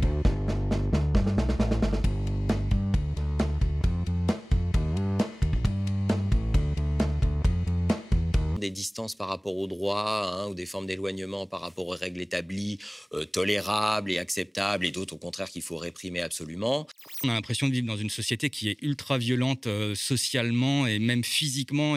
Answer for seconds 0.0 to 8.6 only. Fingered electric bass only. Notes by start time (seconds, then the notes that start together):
0.03 D2
0.25 G1
0.92 D2
1.15 G2
1.37 B1
1.59 A1
1.82 G1
2.04 G1
2.71 G2
2.94 D2
3.17 D2
3.62 D2
3.84 F2
4.07 F2
4.52 F2
4.74 D#2
4.97 G2
5.42 D#2
5.53 A#1
5.64 G2
6.32 A1
6.54 D2
6.77 D2
7.22 D2
7.45 F2
7.66 F2
8.12 E2
8.34 D#2